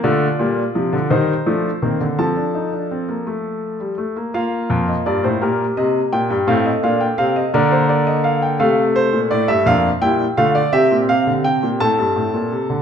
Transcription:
<<
  \new Staff \with { instrumentName = "Grand piano" } { \time 6/8 \key f \mixolydian \tempo 4. = 56 << { d''4. c''4. | a''2~ a''8 r8 | f''8. ees''16 d''16 c''16 bes'8 ees''8 g''8 | f''16 ees''16 f''16 g''16 f''16 ees''16 d''16 c''16 d''16 ees''16 f''16 g''16 |
f''8 c''8 d''16 e''16 f''8 g''8 f''16 d''16 | e''8 f''8 g''8 a''4. | } \\ { f'4. ees'8 d'8 c'8 | a'2~ a'8 r8 | f'4. g'4. | a'4. bes'4. |
a'4. d'8 e'8 f'8 | g'4. a'4. | } >> }
  \new Staff \with { instrumentName = "Grand piano" } { \clef bass \time 6/8 \key f \mixolydian << { a8 g8 f8 g8 a8 bes8 | c'16 d'16 ees'16 d'16 c'16 bes16 a8. g16 a16 bes16 | bes2. | c'8 d'8 c'8 bes4. |
a4. bes8 g8 a8 | c'2. | } \\ { d8 bes,8 c16 d16 ees8 f8 ees16 d16 | f2~ f8 r8 | r8 f,8 g,16 a,16 bes,8 c8 bes,16 g,16 | a,8 bes,8 c8 d4. |
c8. bes,16 a,16 g,16 f,8 bes,8 d8 | c16 bes,16 c16 d16 c16 bes,16 a,16 g,16 a,16 bes,16 c16 d16 | } >> }
>>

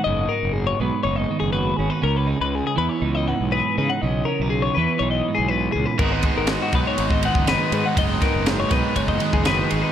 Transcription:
<<
  \new Staff \with { instrumentName = "Clean electric guitar" } { \time 4/4 \key gis \minor \tempo 4 = 121 dis''8 ais'8 gis'16 cis''16 b'8 cis''16 dis''8 gis'16 b'8 gis'16 b'16 | ais'16 b'16 gis'16 b'16 gis'16 gis'16 b'16 cis''8 dis''16 fis''8 b'8 b'16 fis''16 | dis''8 ais'8 gis'16 cis''16 b'8 cis''16 dis''8 gis'16 b'8 gis'16 b'16 | ais'16 b'16 gis'16 ais'16 fis'16 fis'16 b'16 cis''8 dis''16 fis''8 b'8 b'16 fis''16 |
dis''8 ais'8 gis'16 cis''16 b'8 cis''16 dis''8 gis'16 b'8 gis'16 b'16 | }
  \new Staff \with { instrumentName = "Clean electric guitar" } { \time 4/4 \key gis \minor << { fis'8 dis'4 b8 dis'4 fis'8 cis'16 dis'16 | r8 dis'4 b8 dis'4 gis'8 dis'8 | r8 cis'16 dis'8. b8 dis'2 | <gis b dis' fis'>8 dis'4 b8 dis'4 fis'8 dis'8 |
r8 dis'4 b8 dis'4 fis'8 dis'8 | } \\ { gis,4. gis4 dis4. | cis4. e4 gis,4. | cis4. e4 gis,8 b,8 ais,8 | gis,4. gis4 dis4. |
gis,4. gis4 dis4. | } >> }
  \new Staff \with { instrumentName = "Overdriven electric guitar" } { \time 4/4 \key gis \minor r1 | r1 | r1 | <gis, dis gis b dis'>8 <gis b dis'>8 <gis, dis gis b dis'>8 <gis b dis'>4 <gis b dis'>8 <dis gis b dis'>4 |
<gis, dis gis b dis'>8 <gis b dis'>8 <gis, dis gis b dis'>8 <gis b dis'>4 <gis b dis'>8 <dis gis b dis'>4 | }
  \new Staff \with { instrumentName = "Fingered electric bass" } { \clef bass \time 4/4 \key gis \minor fis,,8 r16 fis,,8. b,,16 r16 fis,,8 r16 fis,,8. gis,,16 r16 | cis,8. cis,8 r16 e,16 r16 cis,8. b,,8 r16 cis16 r16 | b,,8 r16 b,,8. e,16 r16 b,,8 r16 b,,8. cis,16 r16 | gis,,8. gis,,8 r16 b,,16 r16 gis,,8. fis,,8 r16 gis,16 r16 |
fis,,8 r16 fis,,8. b,,16 r16 fis,,8 r16 fis,,8. gis,,16 r16 | }
  \new DrumStaff \with { instrumentName = "Drums" } \drummode { \time 4/4 r4 r4 r4 r4 | r4 r4 r4 r4 | r4 r4 r4 r4 | <cymc bd>8 <bd cymr>8 <cymr sn>8 <bd cymr>8 cymr16 bd16 cymr16 bd16 <cymr sn>8 cymr8 |
<bd cymr>8 <bd cymr sn>8 <cymr sn>8 <bd cymr sn>8 <bd cymr>16 bd16 cymr16 bd16 <cymr sn>8 cymr8 | }
>>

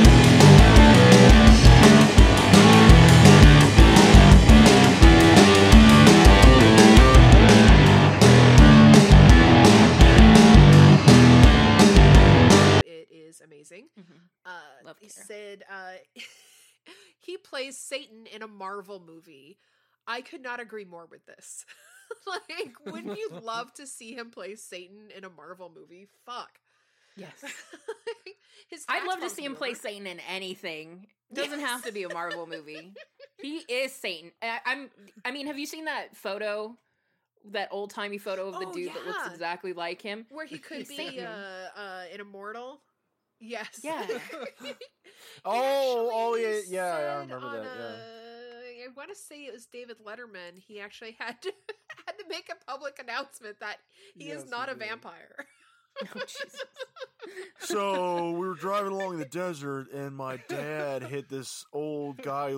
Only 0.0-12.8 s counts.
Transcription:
<<
  \new Staff \with { instrumentName = "Distorted electric guitar" } { \clef bass \time 4/4 \key e \minor \tempo 4 = 168 <e, b, e>4 <g, d g>8 <a, e a>8 <d a d'>8 <b, fis b>4 <d a d'>8 | r8 <e, b, e>8 <d a d'>8 r8 <g, d g>4 <a, e a>4 | <e, b, e>4 <g, d g>8 <d a d'>8 r8 <a, e a>4 <g, d g>8 | r8 <d a d'>8 <c g c'>8 r8 <e b e'>4 <g d' g'>4 |
<d a d'>4 <e b e'>8 <g d' g'>8 <c' g' c''>8 <a e' a'>4 <c' g' c''>8 | <e, b, e>8 <a, e a>4 <g, d g>4 r8 <e, b, e>4 | <d a d'>4 r8 <g, d g>8 <e b e'>8 <e, b, e>8 <a, e a>8 <e, b,>8 | <e, b, e>8 <a, e a>4 <g, d g>4 r8 <e, b, e>4 |
<d a d'>4 r8 <g, d g>8 <g, d g>8 <e, b, e>8 <g, d g>4 | }
  \new DrumStaff \with { instrumentName = "Drums" } \drummode { \time 4/4 <bd cymr>8 cymr8 <cymr sn>8 <bd cymr>8 <bd cymr>8 cymr8 <cymr sn>8 <bd cymr>8 | <cymc bd>8 <bd cymr>8 <cymr sn>8 cymr8 <bd cymr>8 cymr8 <cymr sn>8 cymr8 | <bd cymr>8 cymr8 <cymr sn>8 <bd cymr>8 cymr8 <bd cymr>8 <cymr sn>8 <bd cymr>8 | <bd cymr>8 <bd cymr>8 <cymr sn>8 cymr8 <bd cymr>8 cymr8 <cymr sn>8 cymr8 |
<bd cymr>8 cymr8 <cymr sn>8 <bd cymr>8 <bd cymr>8 cymr8 <cymr sn>8 <bd cymr>8 | <cymc bd>8 bd8 <cymc sn>8 bd8 cymc4 <cymc sn>4 | <cymc bd>4 <cymc sn>8 bd8 <cymc bd>4 <cymc sn>4 | <cymc bd>8 bd8 <cymc sn>8 bd8 cymc4 <cymc sn>4 |
<cymc bd>4 <cymc sn>8 bd8 <cymc bd>4 <cymc sn>4 | }
>>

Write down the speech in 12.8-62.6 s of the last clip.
It is amazing. Uh, Love he Kiara. said uh, he plays Satan in a Marvel movie. I could not agree more with this. like, wouldn't you love to see him play Satan in a Marvel movie? Fuck. Yes. His I'd love to see him play. Satan in anything. Doesn't Yes. have to be a Marvel movie. he is Satan. I, I'm. I mean, have you seen that photo? That old timey photo of the Oh, dude that looks exactly like him. where he could He's be uh, uh, an immortal. Yes. Yeah. Oh, oh yeah, yeah, I remember on, that. Yeah. uh, I want to say it was David Letterman. He actually had to had to make a public announcement that he Yes, is not he a vampire. Oh Jesus! So we were driving along the desert, and my dad hit this old guy who